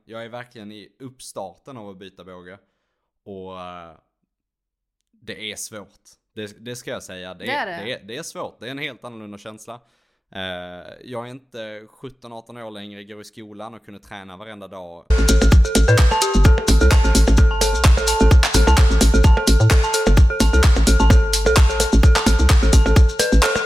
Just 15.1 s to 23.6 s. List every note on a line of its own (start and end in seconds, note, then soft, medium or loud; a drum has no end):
15.18 15.26 A1 medium
15.18 maracas soft
15.28 15.38 A1 loud
15.28 15.34 A4 medium
15.28 closed hi-hat loud
15.28 maracas loud
15.41 15.49 A1 loud
15.41 percussion blips soft
15.41 maracas soft
15.51 15.61 A1 medium
15.51 kick loud
15.51 maracas medium
15.65 15.68 A4 medium
15.65 maracas soft
15.75 15.85 A1 loud
15.75 closed hi-hat loud
15.75 percussion blips soft
15.75 maracas medium
15.88 15.96 A2 medium
15.88 15.91 B4 loud
15.88 maracas soft
15.98 kick loud
15.98 clap medium
15.98 maracas soft
16.11 16.14 A5 loud
16.11 percussion blips soft
16.11 maracas soft
16.22 16.25 G4 medium
16.22 closed hi-hat loud
16.22 maracas loud
16.34 16.51 G1 medium
16.34 maracas soft
16.44 16.50 A4 medium
16.44 kick loud
16.44 maracas medium
16.58 percussion blips soft
16.68 16.78 A1 loud
16.68 open hi-hat medium
16.68 percussion blips medium
16.68 maracas loud
16.81 16.89 C2 medium
16.81 16.84 A4 medium
16.81 maracas soft
16.91 16.95 A5 medium
16.91 kick loud
16.91 clap medium
16.91 percussion blips soft
16.91 maracas medium
17.04 17.12 A1 medium
17.04 17.09 A4 medium
17.04 maracas soft
17.15 17.24 A1 loud
17.15 open hi-hat medium
17.15 maracas loud
17.27 17.52 A1 loud
17.27 percussion blips soft
17.27 maracas soft
17.37 17.42 A4 medium
17.37 kick loud
17.37 percussion blips medium
17.37 maracas medium
17.51 17.76 G1 loud
17.51 17.54 A5 medium
17.61 17.67 A4 medium
17.61 open hi-hat medium
17.61 percussion blips soft
17.61 maracas medium
17.74 17.99 B1 medium
17.74 maracas soft
17.84 kick loud
17.84 clap medium
17.84 maracas medium
17.97 18.13 A1 loud
17.97 18.00 A4 medium
17.97 percussion blips soft
17.97 maracas soft
18.07 18.11 A5 medium
18.07 open hi-hat medium
18.07 maracas medium
18.20 18.28 A1 loud
18.20 18.25 A4 medium
18.20 maracas soft
18.31 kick loud
18.31 percussion blips soft
18.31 maracas medium
18.44 clap medium
18.54 18.64 A1 loud
18.54 18.58 A4 medium
18.54 open hi-hat medium
18.54 percussion blips medium
18.54 maracas loud
18.67 18.75 C2 medium
18.67 18.70 A5 medium
18.67 percussion blips soft
18.67 maracas soft
18.77 18.83 A4 medium
18.77 kick loud
18.77 clap medium
18.77 maracas medium
18.90 18.98 A1 medium
18.90 maracas soft
19.01 19.10 A1 loud
19.01 open hi-hat medium
19.01 percussion blips soft
19.01 maracas medium
19.14 19.21 A1 loud
19.14 19.17 A4 medium
19.14 maracas soft
19.24 19.33 A1 medium
19.24 19.28 A5 medium
19.24 kick loud
19.24 maracas soft
19.37 19.41 A4 medium
19.37 percussion blips soft
19.47 19.57 A1 loud
19.47 open hi-hat medium
19.47 maracas medium
19.60 19.68 A2 medium
19.60 maracas soft
19.71 19.74 A4 medium
19.71 kick loud
19.71 clap loud
19.71 percussion blips soft
19.71 maracas medium
19.83 19.86 A5 medium
19.83 maracas soft
19.93 19.99 A4 medium
19.93 open hi-hat medium
19.93 maracas medium
20.06 20.23 G1 medium
20.06 percussion blips soft
20.06 maracas soft
20.17 kick loud
20.17 maracas medium
20.30 20.33 A4 medium
20.40 20.50 A1 loud
20.40 20.44 A5 medium
20.40 open hi-hat medium
20.40 percussion blips soft
20.40 percussion blips medium
20.40 maracas medium
20.53 20.61 C2 medium
20.53 20.58 A4 medium
20.53 maracas soft
20.64 kick loud
20.64 clap medium
20.64 maracas soft
20.76 20.84 A1 medium
20.76 percussion blips soft
20.76 maracas soft
20.87 20.96 A1 loud
20.87 20.90 A4 medium
20.87 open hi-hat medium
20.87 maracas medium
21.00 21.25 A1 loud
21.00 21.03 A5 medium
21.00 maracas soft
21.10 21.16 A4 medium
21.10 kick loud
21.10 percussion blips soft
21.10 percussion blips medium
21.10 maracas medium
21.23 21.48 G1 loud
21.33 open hi-hat medium
21.33 maracas medium
21.46 21.71 B1 medium
21.46 21.49 A4 medium
21.46 percussion blips soft
21.46 maracas soft
21.57 21.60 A5 medium
21.57 kick loud
21.57 clap medium
21.57 maracas soft
21.69 21.86 A1 loud
21.69 21.74 A4 medium
21.69 maracas soft
21.80 open hi-hat medium
21.80 percussion blips soft
21.80 maracas medium
21.92 22.00 A1 loud
21.92 maracas soft
22.03 22.07 A4 medium
22.03 kick loud
22.03 maracas medium
22.16 22.19 A5 medium
22.16 clap medium
22.16 percussion blips soft
22.16 maracas soft
22.26 22.36 A1 loud
22.26 22.32 A4 medium
22.26 open hi-hat medium
22.26 percussion blips medium
22.26 maracas loud
22.39 22.47 C2 medium
22.39 maracas soft
22.50 kick loud
22.50 clap medium
22.50 percussion blips soft
22.50 maracas medium
22.62 22.70 A1 medium
22.62 22.65 A4 medium
22.62 maracas soft
22.73 22.82 A1 loud
22.73 22.77 A5 medium
22.73 kick medium
22.73 open hi-hat loud
22.73 maracas loud
22.86 22.93 A1 loud
22.86 22.90 A4 medium
22.86 percussion blips soft
22.86 maracas soft
22.96 kick loud
22.96 maracas medium
23.09 maracas soft
23.19 23.23 B4 medium
23.19 open hi-hat medium
23.19 percussion blips soft
23.19 maracas medium
23.32 23.40 A1 loud
23.32 maracas soft
23.43 23.46 A4 loud
23.43 clap loud
23.43 maracas soft
23.56 percussion blips soft
23.56 maracas soft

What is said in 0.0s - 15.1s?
Jag är verkligen i uppstarten av att byta båge. Och uh, det är svårt. Det, det, ska jag säga. Det, Det är det. Det, är, det är svårt. Det är en helt annorlunda känsla. Eh, jag är inte 17-18 år längre, går i skolan och kunde träna varenda dag